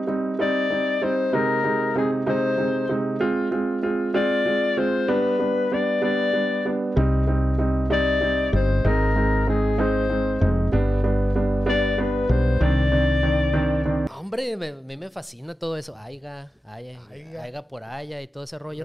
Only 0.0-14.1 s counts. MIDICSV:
0, 0, Header, 1, 4, 480
1, 0, Start_track
1, 0, Key_signature, -3, "minor"
1, 0, Tempo, 625652
1, 1019, Time_signature, 6, 3, 24, 8
1, 10797, End_track
2, 0, Start_track
2, 0, Title_t, "Soprano saxophone"
2, 0, Program_c, 0, 64
2, 316, Note_on_c, 0, 74, 81
2, 790, Note_on_c, 0, 72, 76
2, 802, Note_off_c, 0, 74, 0
2, 1029, Note_on_c, 0, 70, 68
2, 1041, Note_off_c, 0, 72, 0
2, 1504, Note_off_c, 0, 70, 0
2, 1517, Note_on_c, 0, 68, 51
2, 1621, Note_off_c, 0, 68, 0
2, 1758, Note_on_c, 0, 72, 75
2, 2258, Note_off_c, 0, 72, 0
2, 3189, Note_on_c, 0, 74, 86
2, 3665, Note_on_c, 0, 72, 79
2, 3677, Note_off_c, 0, 74, 0
2, 3907, Note_on_c, 0, 71, 66
2, 3918, Note_off_c, 0, 72, 0
2, 4398, Note_on_c, 0, 74, 70
2, 4410, Note_off_c, 0, 71, 0
2, 4630, Note_off_c, 0, 74, 0
2, 4634, Note_on_c, 0, 74, 73
2, 5137, Note_off_c, 0, 74, 0
2, 6081, Note_on_c, 0, 74, 92
2, 6521, Note_off_c, 0, 74, 0
2, 6564, Note_on_c, 0, 72, 76
2, 6804, Note_on_c, 0, 70, 67
2, 6816, Note_off_c, 0, 72, 0
2, 7273, Note_off_c, 0, 70, 0
2, 7283, Note_on_c, 0, 68, 60
2, 7520, Note_on_c, 0, 72, 71
2, 7532, Note_off_c, 0, 68, 0
2, 8051, Note_off_c, 0, 72, 0
2, 8970, Note_on_c, 0, 74, 91
2, 9211, Note_on_c, 0, 71, 72
2, 9222, Note_off_c, 0, 74, 0
2, 9442, Note_on_c, 0, 72, 74
2, 9453, Note_off_c, 0, 71, 0
2, 9690, Note_on_c, 0, 74, 79
2, 9702, Note_off_c, 0, 72, 0
2, 10797, Note_off_c, 0, 74, 0
2, 10797, End_track
3, 0, Start_track
3, 0, Title_t, "Upright piano"
3, 0, Program_c, 1, 0
3, 54, Note_on_c, 1, 55, 52
3, 56, Note_on_c, 1, 60, 45
3, 58, Note_on_c, 1, 63, 55
3, 256, Note_off_c, 1, 55, 0
3, 257, Note_off_c, 1, 60, 0
3, 258, Note_off_c, 1, 63, 0
3, 297, Note_on_c, 1, 55, 62
3, 299, Note_on_c, 1, 60, 57
3, 305, Note_on_c, 1, 63, 69
3, 497, Note_off_c, 1, 55, 0
3, 499, Note_off_c, 1, 60, 0
3, 501, Note_off_c, 1, 63, 0
3, 536, Note_on_c, 1, 60, 44
3, 537, Note_on_c, 1, 55, 44
3, 541, Note_on_c, 1, 63, 53
3, 737, Note_off_c, 1, 55, 0
3, 737, Note_off_c, 1, 60, 0
3, 740, Note_off_c, 1, 63, 0
3, 778, Note_on_c, 1, 55, 50
3, 780, Note_on_c, 1, 60, 46
3, 784, Note_on_c, 1, 63, 56
3, 978, Note_off_c, 1, 55, 0
3, 979, Note_off_c, 1, 60, 0
3, 981, Note_off_c, 1, 63, 0
3, 1017, Note_on_c, 1, 48, 65
3, 1018, Note_on_c, 1, 56, 58
3, 1023, Note_on_c, 1, 60, 62
3, 1023, Note_on_c, 1, 63, 74
3, 1218, Note_off_c, 1, 48, 0
3, 1218, Note_off_c, 1, 56, 0
3, 1221, Note_off_c, 1, 60, 0
3, 1221, Note_off_c, 1, 63, 0
3, 1254, Note_on_c, 1, 48, 53
3, 1256, Note_on_c, 1, 56, 45
3, 1258, Note_on_c, 1, 60, 47
3, 1261, Note_on_c, 1, 63, 58
3, 1457, Note_off_c, 1, 48, 0
3, 1458, Note_off_c, 1, 56, 0
3, 1458, Note_off_c, 1, 60, 0
3, 1460, Note_off_c, 1, 63, 0
3, 1493, Note_on_c, 1, 48, 55
3, 1498, Note_on_c, 1, 56, 47
3, 1500, Note_on_c, 1, 60, 49
3, 1502, Note_on_c, 1, 63, 60
3, 1696, Note_off_c, 1, 48, 0
3, 1699, Note_off_c, 1, 56, 0
3, 1700, Note_off_c, 1, 60, 0
3, 1700, Note_off_c, 1, 63, 0
3, 1737, Note_on_c, 1, 48, 68
3, 1738, Note_on_c, 1, 56, 64
3, 1741, Note_on_c, 1, 60, 60
3, 1742, Note_on_c, 1, 63, 76
3, 1938, Note_off_c, 1, 48, 0
3, 1939, Note_off_c, 1, 56, 0
3, 1940, Note_off_c, 1, 60, 0
3, 1941, Note_off_c, 1, 63, 0
3, 1974, Note_on_c, 1, 48, 52
3, 1979, Note_on_c, 1, 56, 47
3, 1979, Note_on_c, 1, 60, 44
3, 1980, Note_on_c, 1, 63, 57
3, 2177, Note_off_c, 1, 48, 0
3, 2179, Note_off_c, 1, 56, 0
3, 2179, Note_off_c, 1, 60, 0
3, 2180, Note_off_c, 1, 63, 0
3, 2215, Note_on_c, 1, 48, 49
3, 2218, Note_on_c, 1, 56, 45
3, 2218, Note_on_c, 1, 60, 45
3, 2220, Note_on_c, 1, 63, 58
3, 2417, Note_off_c, 1, 48, 0
3, 2419, Note_off_c, 1, 56, 0
3, 2419, Note_off_c, 1, 60, 0
3, 2420, Note_off_c, 1, 63, 0
3, 2453, Note_on_c, 1, 56, 66
3, 2458, Note_on_c, 1, 60, 61
3, 2460, Note_on_c, 1, 65, 80
3, 2657, Note_off_c, 1, 56, 0
3, 2659, Note_off_c, 1, 60, 0
3, 2660, Note_off_c, 1, 65, 0
3, 2695, Note_on_c, 1, 56, 51
3, 2697, Note_on_c, 1, 60, 47
3, 2700, Note_on_c, 1, 65, 58
3, 2898, Note_off_c, 1, 56, 0
3, 2898, Note_off_c, 1, 60, 0
3, 2900, Note_off_c, 1, 65, 0
3, 2935, Note_on_c, 1, 56, 53
3, 2937, Note_on_c, 1, 60, 49
3, 2940, Note_on_c, 1, 65, 60
3, 3137, Note_off_c, 1, 56, 0
3, 3139, Note_off_c, 1, 60, 0
3, 3140, Note_off_c, 1, 65, 0
3, 3175, Note_on_c, 1, 56, 70
3, 3178, Note_on_c, 1, 60, 66
3, 3180, Note_on_c, 1, 65, 75
3, 3378, Note_off_c, 1, 56, 0
3, 3379, Note_off_c, 1, 60, 0
3, 3380, Note_off_c, 1, 65, 0
3, 3417, Note_on_c, 1, 56, 54
3, 3418, Note_on_c, 1, 60, 49
3, 3422, Note_on_c, 1, 65, 56
3, 3619, Note_off_c, 1, 56, 0
3, 3619, Note_off_c, 1, 60, 0
3, 3621, Note_off_c, 1, 65, 0
3, 3660, Note_on_c, 1, 56, 54
3, 3661, Note_on_c, 1, 60, 51
3, 3662, Note_on_c, 1, 65, 58
3, 3860, Note_off_c, 1, 56, 0
3, 3861, Note_off_c, 1, 60, 0
3, 3861, Note_off_c, 1, 65, 0
3, 3896, Note_on_c, 1, 55, 70
3, 3899, Note_on_c, 1, 59, 61
3, 3900, Note_on_c, 1, 62, 76
3, 4099, Note_off_c, 1, 55, 0
3, 4100, Note_off_c, 1, 59, 0
3, 4100, Note_off_c, 1, 62, 0
3, 4135, Note_on_c, 1, 55, 52
3, 4138, Note_on_c, 1, 59, 46
3, 4139, Note_on_c, 1, 62, 52
3, 4338, Note_off_c, 1, 55, 0
3, 4339, Note_off_c, 1, 59, 0
3, 4340, Note_off_c, 1, 62, 0
3, 4384, Note_on_c, 1, 55, 50
3, 4388, Note_on_c, 1, 59, 44
3, 4389, Note_on_c, 1, 62, 59
3, 4582, Note_off_c, 1, 55, 0
3, 4584, Note_off_c, 1, 59, 0
3, 4585, Note_off_c, 1, 62, 0
3, 4615, Note_on_c, 1, 55, 67
3, 4619, Note_on_c, 1, 62, 68
3, 4620, Note_on_c, 1, 59, 58
3, 4818, Note_off_c, 1, 55, 0
3, 4820, Note_off_c, 1, 59, 0
3, 4820, Note_off_c, 1, 62, 0
3, 4858, Note_on_c, 1, 55, 48
3, 4860, Note_on_c, 1, 59, 44
3, 4863, Note_on_c, 1, 62, 53
3, 5059, Note_off_c, 1, 55, 0
3, 5061, Note_off_c, 1, 59, 0
3, 5062, Note_off_c, 1, 62, 0
3, 5103, Note_on_c, 1, 55, 45
3, 5107, Note_on_c, 1, 59, 42
3, 5109, Note_on_c, 1, 62, 52
3, 5302, Note_off_c, 1, 55, 0
3, 5304, Note_off_c, 1, 59, 0
3, 5305, Note_off_c, 1, 62, 0
3, 5341, Note_on_c, 1, 55, 69
3, 5345, Note_on_c, 1, 60, 62
3, 5347, Note_on_c, 1, 63, 65
3, 5541, Note_off_c, 1, 55, 0
3, 5543, Note_off_c, 1, 60, 0
3, 5544, Note_off_c, 1, 63, 0
3, 5579, Note_on_c, 1, 55, 51
3, 5581, Note_on_c, 1, 60, 49
3, 5581, Note_on_c, 1, 63, 56
3, 5780, Note_off_c, 1, 55, 0
3, 5781, Note_off_c, 1, 60, 0
3, 5781, Note_off_c, 1, 63, 0
3, 5817, Note_on_c, 1, 55, 49
3, 5821, Note_on_c, 1, 60, 49
3, 5822, Note_on_c, 1, 63, 59
3, 6019, Note_off_c, 1, 55, 0
3, 6021, Note_off_c, 1, 60, 0
3, 6022, Note_off_c, 1, 63, 0
3, 6061, Note_on_c, 1, 55, 65
3, 6062, Note_on_c, 1, 60, 60
3, 6064, Note_on_c, 1, 63, 76
3, 6261, Note_off_c, 1, 55, 0
3, 6262, Note_off_c, 1, 60, 0
3, 6263, Note_off_c, 1, 63, 0
3, 6295, Note_on_c, 1, 55, 51
3, 6299, Note_on_c, 1, 60, 46
3, 6301, Note_on_c, 1, 63, 54
3, 6498, Note_off_c, 1, 55, 0
3, 6500, Note_off_c, 1, 60, 0
3, 6501, Note_off_c, 1, 63, 0
3, 6541, Note_on_c, 1, 55, 50
3, 6543, Note_on_c, 1, 60, 44
3, 6544, Note_on_c, 1, 63, 53
3, 6741, Note_off_c, 1, 55, 0
3, 6742, Note_off_c, 1, 60, 0
3, 6742, Note_off_c, 1, 63, 0
3, 6784, Note_on_c, 1, 56, 66
3, 6787, Note_on_c, 1, 60, 64
3, 6787, Note_on_c, 1, 63, 75
3, 6983, Note_off_c, 1, 56, 0
3, 6984, Note_off_c, 1, 60, 0
3, 6984, Note_off_c, 1, 63, 0
3, 7025, Note_on_c, 1, 56, 49
3, 7026, Note_on_c, 1, 60, 49
3, 7028, Note_on_c, 1, 63, 55
3, 7223, Note_off_c, 1, 56, 0
3, 7224, Note_off_c, 1, 60, 0
3, 7225, Note_off_c, 1, 63, 0
3, 7267, Note_on_c, 1, 56, 55
3, 7267, Note_on_c, 1, 60, 47
3, 7269, Note_on_c, 1, 63, 56
3, 7464, Note_off_c, 1, 56, 0
3, 7464, Note_off_c, 1, 60, 0
3, 7465, Note_off_c, 1, 63, 0
3, 7503, Note_on_c, 1, 56, 68
3, 7506, Note_on_c, 1, 60, 59
3, 7508, Note_on_c, 1, 63, 72
3, 7702, Note_off_c, 1, 56, 0
3, 7704, Note_off_c, 1, 60, 0
3, 7705, Note_off_c, 1, 63, 0
3, 7741, Note_on_c, 1, 56, 49
3, 7745, Note_on_c, 1, 63, 56
3, 7746, Note_on_c, 1, 60, 48
3, 7941, Note_off_c, 1, 56, 0
3, 7943, Note_off_c, 1, 63, 0
3, 7944, Note_off_c, 1, 60, 0
3, 7984, Note_on_c, 1, 56, 56
3, 7988, Note_on_c, 1, 60, 45
3, 7989, Note_on_c, 1, 63, 58
3, 8182, Note_off_c, 1, 56, 0
3, 8184, Note_off_c, 1, 60, 0
3, 8185, Note_off_c, 1, 63, 0
3, 8226, Note_on_c, 1, 55, 73
3, 8229, Note_on_c, 1, 59, 60
3, 8233, Note_on_c, 1, 62, 80
3, 8423, Note_off_c, 1, 55, 0
3, 8425, Note_off_c, 1, 59, 0
3, 8427, Note_off_c, 1, 62, 0
3, 8465, Note_on_c, 1, 55, 52
3, 8469, Note_on_c, 1, 59, 52
3, 8469, Note_on_c, 1, 62, 59
3, 8663, Note_off_c, 1, 55, 0
3, 8665, Note_off_c, 1, 59, 0
3, 8665, Note_off_c, 1, 62, 0
3, 8710, Note_on_c, 1, 55, 57
3, 8711, Note_on_c, 1, 59, 47
3, 8715, Note_on_c, 1, 62, 55
3, 8905, Note_off_c, 1, 55, 0
3, 8906, Note_off_c, 1, 59, 0
3, 8908, Note_off_c, 1, 62, 0
3, 8944, Note_on_c, 1, 55, 68
3, 8946, Note_on_c, 1, 59, 57
3, 8948, Note_on_c, 1, 62, 77
3, 9142, Note_off_c, 1, 55, 0
3, 9143, Note_off_c, 1, 59, 0
3, 9144, Note_off_c, 1, 62, 0
3, 9188, Note_on_c, 1, 55, 47
3, 9191, Note_on_c, 1, 59, 51
3, 9193, Note_on_c, 1, 62, 62
3, 9384, Note_off_c, 1, 55, 0
3, 9386, Note_off_c, 1, 59, 0
3, 9387, Note_off_c, 1, 62, 0
3, 9429, Note_on_c, 1, 55, 54
3, 9433, Note_on_c, 1, 59, 49
3, 9433, Note_on_c, 1, 62, 54
3, 9625, Note_off_c, 1, 55, 0
3, 9627, Note_off_c, 1, 59, 0
3, 9627, Note_off_c, 1, 62, 0
3, 9670, Note_on_c, 1, 51, 64
3, 9674, Note_on_c, 1, 60, 64
3, 9676, Note_on_c, 1, 62, 74
3, 9865, Note_off_c, 1, 51, 0
3, 9867, Note_off_c, 1, 60, 0
3, 9868, Note_off_c, 1, 62, 0
3, 9909, Note_on_c, 1, 51, 50
3, 9909, Note_on_c, 1, 60, 48
3, 9913, Note_on_c, 1, 62, 59
3, 10104, Note_off_c, 1, 51, 0
3, 10104, Note_off_c, 1, 60, 0
3, 10106, Note_off_c, 1, 62, 0
3, 10150, Note_on_c, 1, 51, 51
3, 10151, Note_on_c, 1, 60, 50
3, 10151, Note_on_c, 1, 62, 57
3, 10344, Note_off_c, 1, 51, 0
3, 10345, Note_off_c, 1, 60, 0
3, 10345, Note_off_c, 1, 62, 0
3, 10383, Note_on_c, 1, 51, 69
3, 10385, Note_on_c, 1, 60, 57
3, 10389, Note_on_c, 1, 62, 69
3, 10581, Note_off_c, 1, 51, 0
3, 10582, Note_off_c, 1, 60, 0
3, 10584, Note_off_c, 1, 62, 0
3, 10627, Note_on_c, 1, 51, 51
3, 10629, Note_on_c, 1, 60, 46
3, 10630, Note_on_c, 1, 62, 54
3, 10797, Note_off_c, 1, 51, 0
3, 10797, Note_off_c, 1, 60, 0
3, 10797, Note_off_c, 1, 62, 0
3, 10797, End_track
4, 0, Start_track
4, 0, Title_t, "Fretless electric bass"
4, 0, Program_c, 2, 35
4, 5345, Note_on_c, 2, 36, 71
4, 6513, Note_off_c, 2, 36, 0
4, 6545, Note_on_c, 2, 31, 75
4, 6769, Note_off_c, 2, 31, 0
4, 6786, Note_on_c, 2, 32, 71
4, 7953, Note_off_c, 2, 32, 0
4, 7989, Note_on_c, 2, 29, 68
4, 8211, Note_off_c, 2, 29, 0
4, 8229, Note_on_c, 2, 31, 62
4, 9394, Note_off_c, 2, 31, 0
4, 9431, Note_on_c, 2, 35, 73
4, 9652, Note_off_c, 2, 35, 0
4, 9672, Note_on_c, 2, 36, 79
4, 10797, Note_off_c, 2, 36, 0
4, 10797, End_track
0, 0, End_of_file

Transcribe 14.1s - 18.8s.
Ah, Hombre, me- a mí me fascina todo eso. Aiga, aiga, Aiga. aiga por allá y todo ese rollo.